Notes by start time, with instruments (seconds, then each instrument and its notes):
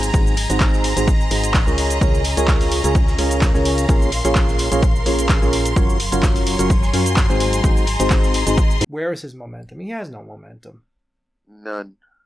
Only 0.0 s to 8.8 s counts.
Already playing: fm bass G#1, synth stab G#2 C4 D#4 F#4 G#4 C5, string section F#3 G#4 G#5 A#5, string machine A#5
0.03 closed hi-hat, shaker
0.14 fm bass G#1, synth stab G#2 C4 D#4 F#4 G#4 C5, kick, closed hi-hat, ride, shaker
0.26 string section D#5, shaker
0.37 open hi-hat, ride
0.50 fm bass G#1, synth stab G#2 C4 D#4 F#4 G#4 C5, snare, closed hi-hat, shaker
0.60 kick, snare, clap, closed hi-hat, ride, shaker
0.73 string section C6, snare, shaker
0.84 snare, open hi-hat, ride
0.97 fm bass G#1, synth stab G#2 C4 D#4 F#4 G#4 C5, closed hi-hat, shaker
1.07 kick, closed hi-hat, ride, shaker
1.21 shaker
1.31 fm bass G#1, synth stab G#2 C4 D#4 F#4 G#4 C5, open hi-hat, ride
1.44 closed hi-hat, shaker
1.54 kick, snare, clap, closed hi-hat, ride, shaker
1.67 fm bass C#2, synth stab C#3 C#4 F4 G#4 A#4 C#5, ride, shaker
1.78 string section C#4, open hi-hat, ride
1.90 closed hi-hat, shaker
2.01 fm bass C#2, synth stab C#3 C#4 F4 G#4 A#4 C#5, kick, closed hi-hat, ride, shaker
2.15 shaker
2.24 open hi-hat, ride
2.37 fm bass C#2, synth stab C#3 C#4 F4 G#4 A#4 C#5, closed hi-hat, shaker
2.48 kick, snare, clap, closed hi-hat, ride, shaker
2.55 string section F5
2.61 open hi-hat, shaker
2.72 open hi-hat, ride
2.84 fm bass C#2, synth stab C#3 C#4 F4 G#4 A#4 C#5, closed hi-hat, shaker
2.95 kick, closed hi-hat, ride, shaker
3.07 snare, shaker
3.18 fm bass C#2, synth stab C#3 C#4 F4 G#4 A#4 C#5, snare, open hi-hat, ride
3.31 closed hi-hat, shaker
3.41 kick, snare, clap, closed hi-hat, ride, shaker
3.54 fm bass C#2, synth stab C#3 C#4 F4 G#4 A#4 C#5, snare, shaker
3.65 open hi-hat
3.78 closed hi-hat, shaker
3.89 fm bass A#1, synth stab A#2 C#4 F4 G#4 A#4 C#5, string section A#4, string machine C6, kick, closed hi-hat, ride, shaker
4.02 shaker
4.12 open hi-hat, ride
4.25 fm bass A#1, synth stab A#2 C#4 F4 G#4 A#4 C#5, snare, closed hi-hat, shaker
4.35 kick, snare, clap, closed hi-hat, ride, shaker
4.48 snare, shaker
4.58 snare, open hi-hat, ride
4.72 fm bass A#1, synth stab A#2 C#4 F4 G#4 A#4 C#5, closed hi-hat, shaker
4.82 kick, closed hi-hat, ride, shaker
4.96 shaker
5.06 fm bass A#1, synth stab A#2 C#4 F4 G#4 A#4 C#5, open hi-hat, ride
5.19 closed hi-hat, shaker
5.29 kick, snare, clap, closed hi-hat, ride, shaker
5.42 fm bass A#1, synth stab A#2 C#4 F4 G#4 A#4 C#5, ride, shaker
5.53 open hi-hat, ride
5.65 closed hi-hat, shaker
5.76 fm bass F#1, string section F#3, synth stab F#3 C#4 F4 F#4 A#4 C#5, kick, closed hi-hat, ride, shaker
5.90 shaker
5.99 string section C#5, open hi-hat, ride
6.12 fm bass F#1, synth stab F#3 C#4 F4 F#4 A#4 C#5, closed hi-hat, shaker
6.23 string section A#5, kick, snare, clap, closed hi-hat, ride, shaker
6.36 open hi-hat, shaker
6.47 string section G#5, open hi-hat, ride
6.59 fm bass F#1, synth stab F#3 C#4 F4 F#4 A#4 C#5, closed hi-hat, shaker
6.70 kick, closed hi-hat, ride, shaker
6.83 snare, shaker
6.93 fm bass F#2, synth stab F#3 C#4 F4 F#4 A#4 C#5, snare, open hi-hat, ride
7.06 closed hi-hat, shaker
7.16 kick, snare, clap, closed hi-hat, ride, shaker
7.29 fm bass G#1, synth stab G#2 C4 D#4 F#4 G#4 C5, snare, shaker
7.40 string section G#4, open hi-hat
7.53 closed hi-hat, shaker
7.64 fm bass G#1, synth stab G#2 C4 D#4 F#4 G#4 C5, kick, closed hi-hat, ride, shaker
7.77 shaker
7.86 string section D#5, open hi-hat, ride
8.00 fm bass G#1, synth stab G#2 C4 D#4 F#4 G#4 C5, snare, closed hi-hat, shaker
8.10 kick, snare, clap, closed hi-hat, ride, shaker
8.24 string section C6, snare, shaker
8.34 snare, open hi-hat, ride
8.47 fm bass G#1, synth stab G#2 C4 D#4 F#4 G#4 C5, closed hi-hat, shaker
8.58 kick, closed hi-hat, ride, shaker
8.71 shaker
8.81 synth stab G#2 C4 D#4 F#4 G#4 C5, fm bass G#2, open hi-hat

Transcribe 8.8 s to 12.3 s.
Where is his momentum? He has no momentum." None.